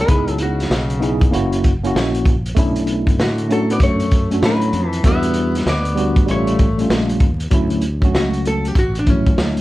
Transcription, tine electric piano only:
0.07 B3 D#4 E4 G#4
1.00 B3 D#4 E4 G#4
1.31 A#3 C#4 E4 F#4
1.83 A#3 C#4 E4 F#4
2.55 A3 C#4 D4 E4
3.48 A3 C#4 D4 F#4
4.31 A3 C#4 D4 F#4
5.03 G3 B3 D4 F#4
5.95 G3 B3 D4 F#4
6.26 G3 A3 C#4 F4
6.78 G3 A3 C#4 F4
7.51 F#3 A3 C#4 E4
8.01 F#3 A3 C#4 F#4
9.06 F3 A3 C#4 E4
9.12 F#3

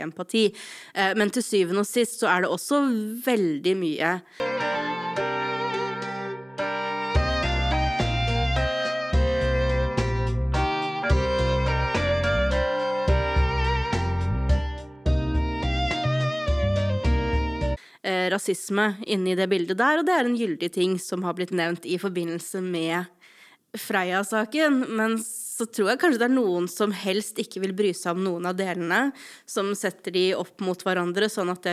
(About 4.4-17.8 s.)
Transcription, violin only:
Already playing: C5
4.59 A#4
4.74 A4
5.16 A#4
6.60 A#4
7.16 D#5
7.43 F5
7.72 G5
7.99 F5
8.56 D#5
9.13 C5
10.55 G4
11.05 D5
11.12 C5
11.68 A#4
11.97 D5
12.25 D5
12.53 C5
13.09 A#4
15.35 A#4
15.63 F5
16.04 D#5
16.46 D5
16.89 C5
17.04 A#4

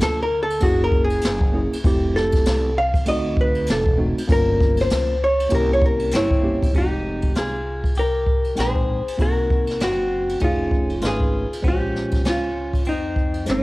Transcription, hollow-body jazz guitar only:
0.03 A4
0.23 A#4
0.43 A4
0.63 F#4
0.84 A#4
1.04 G#4
2.16 A4
2.78 F5
3.08 D#5
3.41 B4
3.71 A4
4.32 A#4
4.81 C5
5.24 C#5
5.55 A#4
5.73 C#5
5.86 A#4
6.16 E4 C#5
6.78 G4
7.38 G#4
7.99 A#4
8.60 C5
9.22 A#4
9.84 F#4
10.44 F4
11.06 G#4
11.68 G4
12.30 F4
12.89 D#4
13.51 C#4

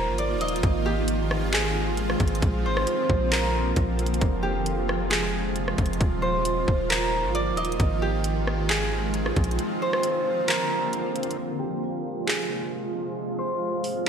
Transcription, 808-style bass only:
0.07 G1
0.35 D#1
0.63 G#1
2.20 G#1
2.42 A#1
2.65 G#1
3.10 A#1
3.77 A#1
4.21 F1
5.78 F1
6.01 D#1
6.68 D#1
7.24 G1
7.52 D#1
7.80 G#1
9.37 A#1

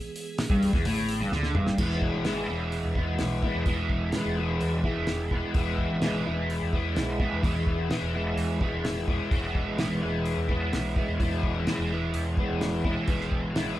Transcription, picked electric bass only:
0.50 G1
0.73 E1
0.85 A1
1.20 G1
1.32 D2
1.56 G1
1.78 E1
2.14 G#1
2.49 E1
2.85 E2
3.20 B1
3.55 E2
3.90 E1
4.25 E1
4.61 E2
4.97 E1
5.31 E1
5.55 E1
5.91 G#1
6.27 E1
6.62 E2
6.97 B1
7.32 E2
7.67 E1
8.02 E1
8.37 E2
8.73 E1
9.08 E1
9.31 E1
9.68 G#1
10.03 E1
10.37 E2
10.73 B1
11.08 E2
11.43 E1
11.79 E1
12.14 E2
12.49 E1
12.84 E1
13.08 E1
13.43 G#1

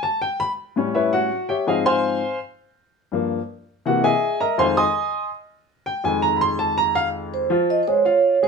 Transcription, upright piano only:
0.03 A5
0.22 G5
0.40 B5
0.76 A2 G3 C#4
0.95 E4 B4 C#5 E5
1.13 F#4 F#5
1.49 G4 C#5 E5 G5
1.67 G#2 F3 C4 G#4 D#5 F5 G#5
1.86 C5 F5 G#5 C6
3.12 G2 F3 A#3
3.86 C3 E3 A#3 F#4 F#5
4.04 G#4 D#5 E5 G#5
4.40 A#4 D#5 E5 A#5
4.58 F2 D#3 G#3 C5 F5 G#5 C6
4.77 D#5 G#5 C6 D#6
5.86 G5
6.04 F2 D#3 G#3 G#5
6.22 A#5
6.37 B5
6.41 C6
6.59 A5
6.78 A#5
6.95 F5
7.50 F3 F4
7.88 G#3 G#4
8.05 F4 F5
8.43 G#3 G#4

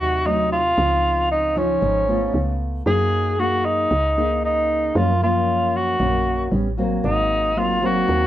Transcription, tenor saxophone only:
Already playing: F#4
0.26 D#4
0.52 F4
1.31 D#4
1.57 C#4
2.87 G#4
3.40 F#4
3.65 D#4
4.45 D#4
4.97 F4
5.23 F4
5.76 F#4
7.04 D#4
7.58 F4
7.86 F#4

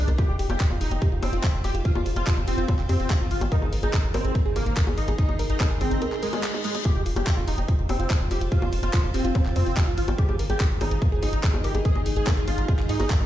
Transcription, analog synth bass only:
0.08 C2
0.29 F1
0.39 F1
0.50 F1
0.71 F1
0.81 F1
0.91 F1
1.12 F1
1.23 F1
1.33 F1
1.54 F1
1.64 F1
1.75 F1
1.96 F1
2.06 F1
2.16 F1
2.37 F1
2.48 F1
2.58 F1
2.79 F1
2.89 F2
3.00 F1
3.21 G#1
3.31 G#1
3.41 G#1
3.62 G#1
3.73 G#1
3.83 G#1
4.04 G#1
4.14 G#1
4.25 G#1
4.46 G#1
4.56 G#1
4.66 G#1
4.87 G#1
4.98 G#1
5.08 G#1
5.29 G#1
5.39 G#1
5.50 G#1
5.71 G#1
5.81 G#1
5.91 G#1
6.96 F1
7.06 F1
7.16 F1
7.37 F1
7.48 F1
7.58 F1
7.79 F1
7.89 F1
8.00 F1
8.21 F1
8.31 F1
8.41 F1
8.62 F1
8.73 F1
8.83 F1
9.04 F1
9.14 F1
9.25 F1
9.46 F1
9.56 F2
9.66 F1
9.87 G#1
9.98 G#1
10.08 G#1
10.29 G#1
10.39 G#1
10.50 G#1
10.71 G#1
10.81 G#1
10.91 G#1
11.12 G#1
11.23 G#1
11.33 G#1
11.54 G#1
11.64 G#1
11.75 G#1
11.95 G#1
12.06 G#1
12.16 G#1
12.37 G#1
12.48 G#1
12.58 G#1
12.79 G#1
12.89 G#2
13.00 G#1
13.21 G#1

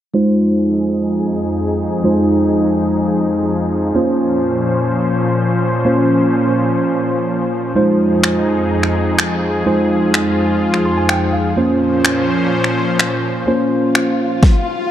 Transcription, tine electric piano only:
0.14 G#3 D#4 F4 C5
2.04 G#3 D#4 F4 C5
3.95 A#3 C#4 F4 C5
5.85 A#3 C#4 F4 C5
7.75 G#3 D#4 F4 C5
9.66 G#3 D#4 F4 C5
10.85 C6
10.97 G#5
11.09 G5
11.33 F5
11.56 A#3 C#4 F4 C5
13.47 A#3 C#4 F4 C5

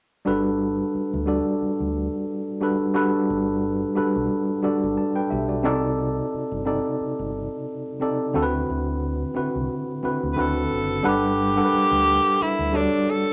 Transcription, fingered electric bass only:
0.27 G1
0.95 muted fingered electric bass stroke
1.13 D2
1.62 muted fingered electric bass stroke
1.80 D2
3.30 G1
3.98 muted fingered electric bass stroke
4.16 B1
4.64 muted fingered electric bass stroke
4.83 G1
5.32 B1
5.66 C2
6.34 muted fingered electric bass stroke
6.51 G1
7.00 muted fingered electric bass stroke
7.19 G1
8.35 D2
8.69 D2
9.37 muted fingered electric bass stroke
9.55 C2
10.04 muted fingered electric bass stroke
10.23 D2
10.38 D2
10.72 F#1
11.06 G1
11.73 muted fingered electric bass stroke
11.91 D2
12.40 muted fingered electric bass stroke
12.59 D2

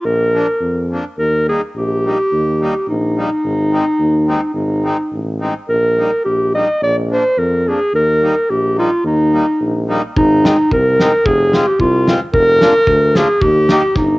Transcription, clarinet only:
0.05 A#4
1.18 A#4
1.49 G#4
1.77 G4
2.89 D#4
4.54 D#4
5.69 A#4
6.25 G4
6.55 D#5
6.83 D5
7.13 C5
7.38 A#4
7.68 G#4
7.95 A#4
8.50 G4
8.79 F4
9.06 D#4
10.18 D#4
10.73 A#4
11.26 G#4
11.68 G4
11.80 F4
12.34 A#4
13.16 G#4
13.42 G4
13.97 D#4

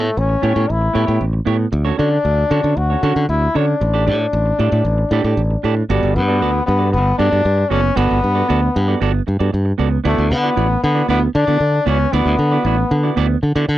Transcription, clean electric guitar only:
0.04 muted clean electric guitar stroke
0.16 muted clean electric guitar stroke
0.29 muted clean electric guitar stroke
0.42 B3 E4 G4 C#5
0.55 B3 E4 G4 C#5
0.68 muted clean electric guitar stroke
0.81 muted clean electric guitar stroke
0.93 B3 E4 G4 C#5
1.07 B3 E4 G4 C#5
1.33 muted clean electric guitar stroke
1.45 B3 E4 G4 C#5
1.59 muted clean electric guitar stroke
1.72 muted clean electric guitar stroke
1.85 C#4 F#4 A4 C#5
1.98 C#4 F#4 A4 C#5
2.11 muted clean electric guitar stroke
2.24 muted clean electric guitar stroke
2.38 muted clean electric guitar stroke
2.50 C#4 F#4 A4 C#5
2.63 C#4 F#4 A4 C#5
2.77 muted clean electric guitar stroke
2.90 C#4 F#4 A4 C#5
3.03 C#4 F#4 A4 C#5
3.16 muted clean electric guitar stroke
3.42 muted clean electric guitar stroke
3.55 C#4 F#4 A4 C#5
3.68 muted clean electric guitar stroke
3.81 muted clean electric guitar stroke
3.94 D4 G4 A4 D5
4.06 D4 G4 A4 D5
4.20 muted clean electric guitar stroke
4.33 muted clean electric guitar stroke
4.46 muted clean electric guitar stroke
4.59 D4 G4 A4 D5
4.71 D4 G4 A4 D5
4.86 muted clean electric guitar stroke
4.98 muted clean electric guitar stroke
5.12 D4 G4 A4 D5
5.24 D4 G4 A4 D5
5.51 muted clean electric guitar stroke
5.63 D4 G4 A4 D5
5.77 muted clean electric guitar stroke
5.89 B3 F#4 A4 D5
6.15 muted clean electric guitar stroke
6.28 B3 F#4 A4 D5
6.41 B3 F#4 A4 D5
6.53 muted clean electric guitar stroke
6.66 muted clean electric guitar stroke
6.79 B3 F#4 A4 D5
6.92 muted clean electric guitar stroke
7.06 muted clean electric guitar stroke
7.18 B3 F#4 A4 D5
7.31 B3 F#4 A4 D5
7.46 muted clean electric guitar stroke
7.58 muted clean electric guitar stroke
7.70 B3 F#4 A4 D5
7.83 muted clean electric guitar stroke
7.96 B3 F#4 A4 D5
8.23 muted clean electric guitar stroke
8.35 B3 F#4 A4 D5
8.48 B3 F#4 A4 D5
8.63 muted clean electric guitar stroke
8.75 muted clean electric guitar stroke
8.88 B3 F#4 A4 D5
9.01 B3 F#4 A4 D5
9.14 muted clean electric guitar stroke
9.27 muted clean electric guitar stroke
9.39 B3 F#4 A4 D5
9.52 muted clean electric guitar stroke
9.65 muted clean electric guitar stroke
9.78 B3 F#4 A4 D5
9.91 muted clean electric guitar stroke
10.04 B3 E4 F#4 D5
10.30 muted clean electric guitar stroke
10.43 B3 E4 F#4 D5
10.56 B3 E4 F#4 D5
10.70 muted clean electric guitar stroke
10.83 muted clean electric guitar stroke
10.95 B3 E4 F#4 D5
11.08 B3 E4 F#4 D5
11.22 muted clean electric guitar stroke
11.35 muted clean electric guitar stroke
11.47 B3 E4 F#4 D5
11.74 muted clean electric guitar stroke
11.86 B3 E4 F#4 D5
12.00 muted clean electric guitar stroke
12.12 B3 E4 F#4 D5
12.39 muted clean electric guitar stroke
12.52 B3 E4 F#4 D5
12.65 B3 E4 F#4 D5
12.78 muted clean electric guitar stroke
12.91 muted clean electric guitar stroke
13.03 B3 E4 F#4 D5
13.16 B3 E4 F#4 D5
13.29 muted clean electric guitar stroke
13.42 muted clean electric guitar stroke
13.55 B3 E4 F#4 D5

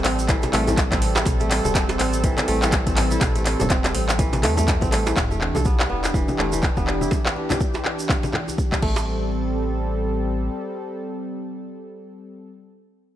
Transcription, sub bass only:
0.04 A1
0.53 A1
0.92 A1
1.26 A1
1.65 E1
1.99 A1
2.48 A1
2.87 A1
3.21 A1
3.60 E1
3.94 A1
4.43 E2
4.82 A1
5.17 E1
5.55 B1
5.90 E1
6.39 E1
6.77 E1
8.82 A1

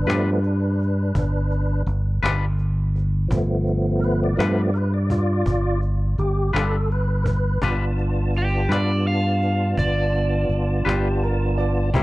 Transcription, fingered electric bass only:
0.07 G2
1.15 G1
1.87 G1
2.23 G1
3.31 G1
4.38 G2
5.46 G1
6.18 G1
6.54 G1
7.62 G1
8.69 G2
9.77 G1
10.49 G1
10.86 G1
11.94 C2

